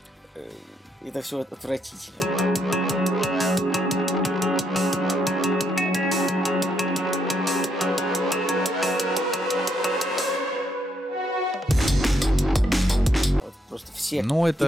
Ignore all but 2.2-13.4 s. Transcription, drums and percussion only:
2.22 kick, closed hi-hat
2.39 closed hi-hat
2.56 kick, closed hi-hat
2.72 closed hi-hat
2.89 kick, closed hi-hat
3.06 closed hi-hat
3.23 kick, closed hi-hat
3.40 open hi-hat
3.57 kick, closed hi-hat
3.74 closed hi-hat
3.91 kick, closed hi-hat
4.08 closed hi-hat
4.25 kick, closed hi-hat
4.42 closed hi-hat
4.59 kick, closed hi-hat
4.76 open hi-hat
4.93 kick, closed hi-hat
5.10 closed hi-hat
5.27 kick, closed hi-hat
5.44 closed hi-hat
5.61 kick, closed hi-hat
5.78 closed hi-hat
5.95 kick, closed hi-hat
6.11 open hi-hat
6.28 kick, closed hi-hat
6.45 closed hi-hat
6.62 kick, closed hi-hat
6.79 closed hi-hat
6.96 kick, closed hi-hat
7.13 closed hi-hat
7.30 kick, closed hi-hat
7.47 open hi-hat
7.64 kick, closed hi-hat
7.81 closed hi-hat
7.98 kick, closed hi-hat
8.15 closed hi-hat
8.32 kick, closed hi-hat
8.49 closed hi-hat
8.66 kick, closed hi-hat
8.83 open hi-hat
9.00 kick, closed hi-hat
9.17 kick, closed hi-hat
9.33 kick, closed hi-hat
9.50 kick, closed hi-hat
9.67 kick, closed hi-hat
9.84 kick, closed hi-hat
10.01 kick, closed hi-hat
10.18 kick, open hi-hat
11.54 high tom
11.62 mid tom
11.71 kick, closed hi-hat, crash
11.79 snare
11.88 closed hi-hat, tambourine
12.05 snare, closed hi-hat
12.22 cross-stick, closed hi-hat, tambourine
12.39 closed hi-hat
12.56 kick, closed hi-hat, tambourine
12.64 cross-stick
12.73 snare, closed hi-hat
12.81 tambourine
12.89 closed hi-hat, tambourine
13.06 kick, closed hi-hat
13.15 snare
13.23 closed hi-hat, tambourine

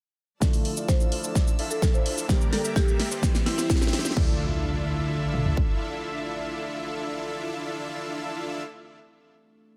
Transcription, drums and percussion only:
0.42 kick, snare, shaker
0.53 open hi-hat, shaker
0.65 open hi-hat
0.77 shaker
0.88 kick, snare, shaker
1.00 shaker
1.12 open hi-hat
1.24 shaker
1.35 kick, snare, shaker
1.47 shaker
1.59 open hi-hat
1.71 shaker
1.82 kick, snare, shaker
1.94 shaker
2.06 open hi-hat
2.18 shaker
2.29 kick, snare, shaker
2.41 shaker
2.53 snare, open hi-hat
2.65 shaker
2.76 kick, snare, shaker
2.88 shaker
3.00 snare, open hi-hat
3.12 shaker
3.23 kick, snare, shaker
3.35 snare, shaker
3.46 snare, open hi-hat
3.58 snare, shaker
3.70 kick, snare, shaker
3.76 snare
3.82 snare, shaker
3.87 snare
3.93 snare, open hi-hat
3.99 snare
4.05 snare, shaker
4.11 snare
4.17 kick, crash
5.34 mid tom
5.46 floor tom
5.57 kick

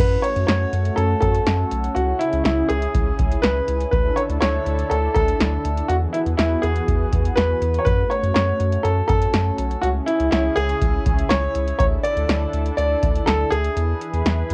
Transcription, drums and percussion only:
0.24 closed hi-hat
0.36 closed hi-hat
0.48 snare, closed hi-hat
0.73 closed hi-hat
0.85 closed hi-hat
0.98 closed hi-hat
1.22 kick, closed hi-hat
1.35 closed hi-hat
1.46 snare, closed hi-hat
1.71 closed hi-hat
1.84 closed hi-hat
1.96 closed hi-hat
2.21 closed hi-hat
2.33 closed hi-hat
2.45 snare, closed hi-hat
2.70 closed hi-hat
2.82 closed hi-hat
2.95 kick, closed hi-hat
3.19 kick, closed hi-hat
3.32 closed hi-hat
3.43 snare, closed hi-hat
3.68 closed hi-hat
3.81 closed hi-hat
3.93 kick, closed hi-hat
4.17 closed hi-hat
4.30 closed hi-hat
4.42 snare, closed hi-hat
4.66 closed hi-hat
4.79 closed hi-hat
4.91 closed hi-hat
5.16 kick, closed hi-hat
5.28 closed hi-hat
5.40 snare, closed hi-hat
5.65 closed hi-hat
5.77 closed hi-hat
5.89 closed hi-hat
6.14 closed hi-hat
6.26 closed hi-hat
6.39 snare, closed hi-hat
6.63 closed hi-hat
6.76 closed hi-hat
6.88 kick, closed hi-hat
7.13 kick, closed hi-hat
7.25 closed hi-hat
7.37 snare, closed hi-hat
7.62 closed hi-hat
7.74 closed hi-hat
7.86 kick, closed hi-hat
8.11 closed hi-hat
8.23 closed hi-hat
8.36 snare, closed hi-hat
8.60 closed hi-hat
8.72 closed hi-hat
8.85 closed hi-hat
9.09 kick, closed hi-hat
9.22 closed hi-hat
9.34 snare, closed hi-hat
9.58 closed hi-hat
9.71 closed hi-hat
9.83 closed hi-hat
10.08 closed hi-hat
10.20 closed hi-hat
10.32 snare, closed hi-hat
10.57 closed hi-hat
10.69 closed hi-hat
10.81 kick, closed hi-hat
11.06 kick, closed hi-hat
11.19 closed hi-hat
11.30 snare, closed hi-hat
11.55 closed hi-hat
11.68 closed hi-hat
11.80 kick, closed hi-hat
12.04 closed hi-hat
12.17 closed hi-hat
12.29 snare, closed hi-hat
12.53 closed hi-hat
12.66 closed hi-hat
12.78 closed hi-hat
13.03 kick, closed hi-hat
13.15 closed hi-hat
13.27 snare, closed hi-hat
13.52 closed hi-hat
13.64 closed hi-hat
13.77 closed hi-hat
14.01 closed hi-hat
14.14 closed hi-hat
14.26 snare, closed hi-hat
14.50 closed hi-hat

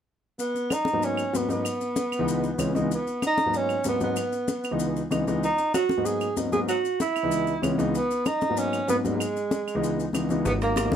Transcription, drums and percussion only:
0.39 high conga, maracas
0.55 high conga, maracas
0.70 high conga, claves, maracas
0.85 high conga, maracas
1.02 high conga, maracas
1.17 high conga, claves, maracas
1.34 high conga, maracas
1.49 high conga, maracas
1.65 high conga, claves, maracas
1.81 high conga, maracas
1.96 high conga, maracas
2.12 high conga, claves, maracas
2.28 high conga, maracas
2.43 high conga, maracas
2.59 high conga, claves, maracas
2.75 high conga, maracas
2.91 high conga, maracas
3.07 high conga, maracas
3.22 high conga, claves, maracas
3.38 high conga, maracas
3.54 high conga, maracas
3.69 high conga, claves, maracas
3.84 high conga, maracas
4.00 high conga, maracas
4.16 high conga, claves, maracas
4.32 high conga, maracas
4.48 high conga, maracas
4.64 high conga, claves, maracas
4.79 high conga, maracas
4.96 high conga, maracas
5.11 high conga, claves, maracas
5.27 high conga, maracas
5.43 high conga, maracas
5.58 high conga, maracas
5.74 high conga, claves, maracas
5.89 high conga, maracas
6.06 high conga, maracas
6.21 high conga, claves, maracas
6.37 high conga, maracas
6.52 high conga, maracas
6.68 high conga, claves, maracas
6.84 high conga, maracas
7.00 high conga, maracas
7.16 high conga, claves, maracas
7.31 high conga, maracas
7.47 high conga, maracas
7.63 high conga, claves, maracas
7.79 high conga, maracas
7.95 high conga, maracas
8.11 high conga, maracas
8.26 high conga, claves, maracas
8.41 high conga, maracas
8.57 high conga, maracas
8.73 high conga, claves, maracas
8.89 high conga, maracas
9.05 high conga, maracas
9.20 high conga, claves, maracas
9.36 high conga, maracas
9.51 high conga, maracas
9.68 high conga, claves, maracas
9.82 high conga, maracas
9.98 high conga, maracas
10.13 high conga, claves, maracas
10.29 high conga, maracas
10.45 high bongo, high conga, maracas
10.61 high bongo, high conga, high timbale, maracas
10.76 high bongo, high conga, high timbale, low timbale, claves, maracas
10.92 high conga

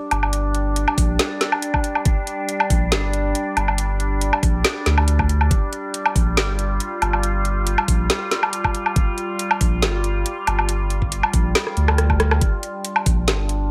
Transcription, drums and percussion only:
0.11 closed hi-hat, low woodblock
0.23 low woodblock
0.33 closed hi-hat
0.55 closed hi-hat
0.76 closed hi-hat
0.88 low woodblock
0.98 kick, open hi-hat
1.19 snare, closed hi-hat
1.41 snare, closed hi-hat
1.52 low woodblock
1.62 closed hi-hat
1.74 kick, low woodblock
1.84 closed hi-hat
1.95 low woodblock
2.05 kick, closed hi-hat
2.27 closed hi-hat
2.49 closed hi-hat
2.60 low woodblock
2.70 kick, open hi-hat
2.92 snare, closed hi-hat
3.13 closed hi-hat
3.35 closed hi-hat
3.57 closed hi-hat, low woodblock
3.68 low woodblock
3.78 closed hi-hat
4.00 closed hi-hat
4.21 closed hi-hat
4.33 low woodblock
4.43 kick, open hi-hat
4.64 snare, closed hi-hat
4.86 snare, closed hi-hat
4.98 low woodblock
5.08 closed hi-hat
5.19 kick, low woodblock
5.29 closed hi-hat
5.41 low woodblock
5.51 kick, closed hi-hat
5.73 closed hi-hat
5.94 closed hi-hat
6.06 low woodblock
6.16 kick, open hi-hat
6.37 snare, closed hi-hat
6.59 closed hi-hat
6.80 closed hi-hat
7.02 closed hi-hat, low woodblock
7.13 low woodblock
7.23 closed hi-hat
7.45 closed hi-hat
7.67 closed hi-hat
7.78 low woodblock
7.88 kick, open hi-hat
8.10 snare, closed hi-hat
8.31 snare, closed hi-hat
8.43 low woodblock
8.53 closed hi-hat
8.64 kick, low woodblock
8.75 closed hi-hat
8.86 low woodblock
8.96 kick, closed hi-hat
9.18 closed hi-hat
9.39 closed hi-hat
9.51 low woodblock
9.61 kick, open hi-hat
9.82 snare, closed hi-hat
10.04 closed hi-hat
10.26 closed hi-hat
10.47 closed hi-hat, low woodblock
10.59 low woodblock
10.69 closed hi-hat
10.90 closed hi-hat
11.02 kick
11.12 closed hi-hat
11.23 low woodblock
11.34 kick, open hi-hat
11.55 cross-stick, snare, closed hi-hat
11.67 cross-stick
11.77 closed hi-hat
11.88 cross-stick, low woodblock
11.98 cross-stick, closed hi-hat
12.10 kick, low woodblock
12.20 cross-stick, closed hi-hat
12.31 cross-stick, low woodblock
12.41 kick, closed hi-hat
12.63 closed hi-hat
12.85 closed hi-hat
12.96 low woodblock
13.06 kick, open hi-hat
13.28 snare, closed hi-hat
13.49 closed hi-hat

